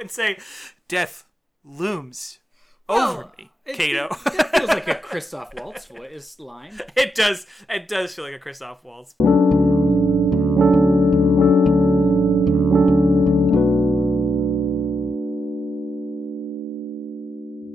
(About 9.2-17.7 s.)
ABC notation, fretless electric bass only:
X:1
M:4/4
L:1/16
Q:"Swing 16ths" 1/4=112
K:Bm
V:1 name="Fretless electric bass" clef=bass
D,, z D,,3 A,,,3 D,,3 D,,3 D,,2- | D,, z D,,3 A,,,3 D,,3 D,,3 D,,2 | B,,,12 z4 | z16 |]